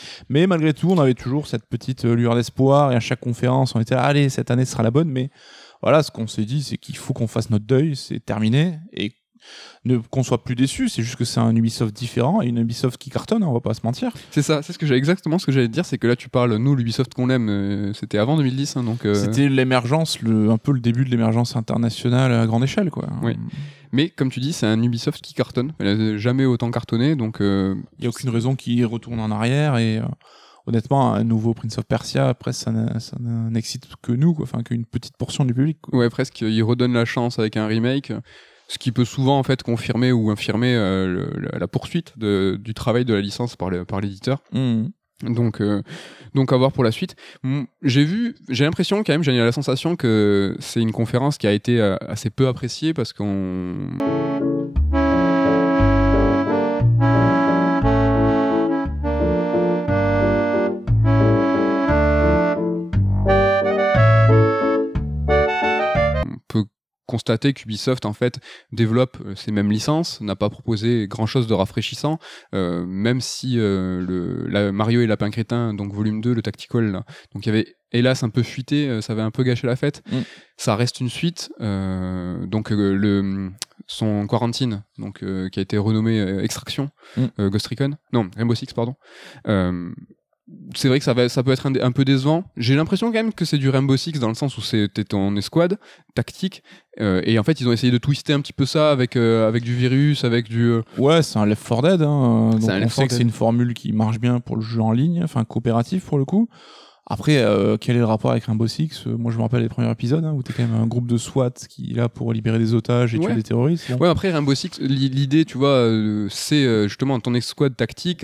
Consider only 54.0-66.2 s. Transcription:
Already playing: A3 C#4
54.06 C#3 E3 A3 C#4
54.40 C#3 E3 A3 C#4
54.76 D2
54.93 C#4 E4
55.11 D3 F3 A3 D4
55.45 D3 F3 A3 D4
55.79 G1
56.12 D3 G3 A#3 D4
56.45 D3 G3 A#3 D4
56.79 A#1
57.00 C#4 E4
57.13 F3 G3 A#3 D4
57.46 F3 G3 A#3 D4
57.81 A1 A3 C#4
58.15 E3 A3 C#4 E4
58.49 E3 A3 C#4 E4
58.68 C#4 E4
58.85 D2
59.03 A#3 D4
59.19 F3 A3 D4 F4
59.53 F3 A3 D4 F4
59.87 G1 A#3 D4
60.21 G3 A#3 D4 F4
60.53 G3 A#3 D4 F4
60.87 A1
61.04 C#4 E4
61.20 G3 A3 C#4 E4
61.54 G3 A3 C#4 E4
61.88 D2 A3 D4
62.22 F3 A3 D4 E4
62.56 F3 A3 D4 E4
62.93 G1
63.26 G3 A#3 D4 G4 D5 G5
63.61 G3 A#3 D4 G4 D5
63.66 D#5 F#5
63.77 D5 F#5
63.95 A1 C#5 E5
64.28 A3 C#4 E4 A4 C#5
64.61 A3 C#4 E4 A4
64.95 D2
65.28 A3 D4 F#4 A4 D5 F#5
65.47 F#5 A5
65.61 A3 D4 F#4 A4 F#5 A5
65.78 D#5 G5
65.95 D2 D5 F5
66.14 C5 D#5

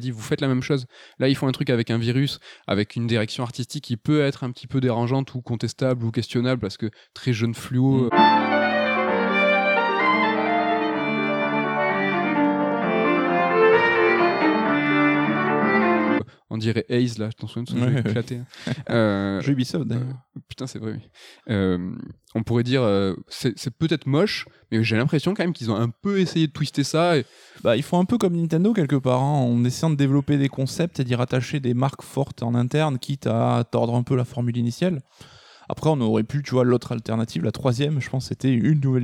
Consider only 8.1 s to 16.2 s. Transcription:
Already playing: D4
8.17 A2 A5
8.29 C4
8.40 F#4 G5
8.52 D5 F#5
8.61 C4 D#5 F#5
8.73 D5
8.84 C5 D5
8.96 F#4 C5
9.07 G2 A#4
9.19 A#3
9.29 G4 D5
9.41 D5
9.53 G5
9.65 D5
9.76 A#4 A#5
9.89 G4
9.99 C2 D#4 C6
10.13 A3
10.23 A4 A5
10.35 D#5 G5
10.45 F5 A5
10.58 D#5
10.70 A4
10.81 D#4 D#5
10.92 D2 D4 D5
11.07 A3
11.17 G4
11.28 D5
11.41 D2 D4
11.52 A3
11.64 F#4
11.76 D5
11.89 G2 G4 D5
11.99 D3
12.11 D4 F4
12.23 A#3 D#4
12.35 G2 D4 A#4
12.46 D3
12.59 C4 D4
12.71 A#3
12.82 F2 A3 D5
12.94 C3
13.04 D4 F4
13.17 C4
13.26 F2 F4 C5
13.38 C3
13.50 F4 A4
13.61 C4
13.71 A#1 A#4 D5
13.84 F2
13.95 F4 A4
14.07 A#3 G4
14.18 C2 F4 D#5
14.31 C3
14.40 D#4 A4
14.53 A3
14.64 D2 D4 D5
14.79 D3
14.90 G4
15.02 D4
15.14 D2
15.23 A2 D#4
15.36 F#4
15.48 D4 A4
15.60 A2 G4 C5
15.73 A3
15.83 F4
15.95 D#4
16.06 A#2 D4

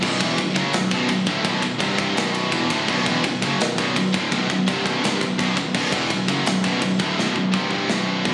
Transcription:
0.01 B0 B1 F#2 B2, kick, crash
0.20 E1 E2 B2 E3, kick, ride
0.37 B0 B1 F#2, kick, ride
0.55 F#1 F#2 C#3 F#3, kick, ride
0.71 B0 B1 F#2, snare, ride
0.91 B0 B1 F#2 B2, kick, ride
1.09 B0 B1 F#2, kick, ride
1.26 D1 D2 A2 D3, kick, ride
1.44 B0 B1 F#2 B2, kick, ride
1.62 B0 B1 F#2, kick, ride
1.79 C1 C2 G2 C3, kick, ride
1.98 C1 C2 G2 C3, kick, ride
2.15 B0 B1 F#2 B2, snare, ride
2.35 ride
2.50 E1 E2 B2 E3, kick, ride
2.69 D1 D2 A2 D3, kick, ride
2.88 B0 B1 F#2 B2, kick, crash
3.05 E1 E2 B2 E3, kick, ride
3.23 B0 B1 F#2, kick, ride
3.42 F#1 F#2 C#3 F#3, kick, ride
3.60 B0 B1 F#2, snare, ride
3.77 B0 B1 F#2 B2, kick, ride
3.95 B0 B1 F#2, kick, ride
4.13 D1 D2 A2 D3, kick, ride
4.31 B0 B1 F#2 B2, kick, ride
4.49 B0 B1 F#2, kick, ride
4.66 C1 C2 G2 C3, kick, ride
4.83 B0 B1 F#2 B2, kick, ride
5.02 C1 C2 G2 C3, snare, ride
5.21 B0 B1 F#2, kick, ride
5.38 B0 B1 F#2 B2, kick, ride
5.57 B0 B1 F#2, kick, ride
5.74 B0 B1 F#2 B2, kick, crash
5.92 E1 E2 B2 E3, kick, ride
6.10 B0 B1 F#2, kick, ride
6.28 F#1 F#2 C#3 F#3, kick, ride
6.46 B0 B1 F#2, snare, ride
6.63 B0 B1 F#2 B2, kick, ride
6.81 B0 B1 F#2, kick, ride
6.99 D1 D2 A2 D3, kick, ride
7.17 B0 B1 F#2 B2, snare
7.35 B0 B1 F#2, kick
7.52 C1 C2 G2 C3, kick
7.69 C1 C2 G2, mid tom
7.73 C3
7.88 B0 B1 F#2 B2, snare
8.25 E1 E2 B2 E3, kick

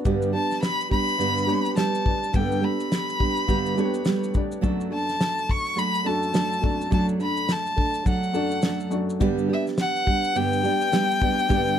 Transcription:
0.04 G2 D3 G3 B3 D4 G4 D5, kick, shaker
0.22 shaker
0.33 G3 B3 D4 G4 A5
0.51 snare, shaker
0.63 B5, snare, shaker
0.81 shaker
0.90 G3 B3 D4 G4 B5, kick
1.08 shaker
1.18 G2 D3 G3 B3 D4 G4, shaker
1.38 shaker
1.47 G3 B3 D4 G4 C#5, shaker
1.65 shaker
1.75 G3 B3 D4 G4 A5, snare, shaker
1.95 shaker
2.06 B3 D4 G4 D5, kick
2.24 shaker
2.33 G2 D3 G3 B3 D4 G4 G5, kick, shaker
2.37 G4 A4
2.52 shaker
2.62 G3 B3 D4 G4 B5
2.80 shaker
2.92 snare, shaker
3.10 shaker
3.20 G3 B3 D4 G4, kick
3.37 shaker
3.47 G2 D3 G3 B3 D4 G4, kick, shaker
3.66 shaker
3.76 G3 A3 B3 D4 G4 C#5, shaker
3.84 B3
3.94 shaker
4.05 G3 B3 D4 G4, snare, shaker
4.24 shaker
4.34 B3 D4 G4 D5, kick, shaker
4.52 shaker
4.61 F#2 F#3 A3 D4 F#4 A4 D5, kick, shaker
4.81 shaker
4.91 A3 D4 A4 A5
5.09 snare, shaker
5.20 snare, shaker
5.39 shaker
5.49 C#6, kick
5.66 shaker
5.76 F#3 A3 D4 A4 B5, shaker
5.94 shaker
6.04 F#2 A3 D4 F#4 A4 A5
6.23 shaker
6.32 F#3 A3 D4 A4, snare, shaker
6.53 shaker
6.62 F#2 A3 D4 F#4 A4 D5, kick
6.81 shaker
6.91 F#2 F#3 A3 D4 F#4 A4 D5 A5, kick, shaker
7.09 shaker
7.19 A3 D4 A4 B5, shaker
7.37 shaker
7.49 A5, snare, shaker
7.66 shaker
7.76 A3 D4 A4, kick
7.94 shaker
8.05 F#3 A3 D4 A4, kick, shaker
8.09 F#5
8.23 shaker
8.33 F#2 A3 D4 F#4 A4 D5, shaker
8.51 shaker
8.62 F#3 A3 D4 A4, snare, shaker
8.80 shaker
8.90 F#2 A3 D4 F#4 D5, shaker
9.10 shaker
9.19 G2 D3 G3 B3 D4 G4 D5, kick, shaker
9.38 shaker
9.49 G3 B3 D4 G4 E5
9.67 snare, shaker
9.78 F#5, snare, shaker
9.96 shaker
10.06 G3 B3 D4 G4, kick
10.24 shaker
10.35 G2 D3 G3 B3 D4 G4 G5, shaker
10.53 shaker
10.63 G3 B3 D4 G4 D5, shaker
10.81 shaker
10.92 G3 B3 D4 G4, snare, shaker
11.11 shaker
11.21 G3 B3 D4 G4 D5, kick
11.39 shaker
11.49 G2 D3 G3 B3 D4 G4 D5, kick, shaker
11.67 shaker

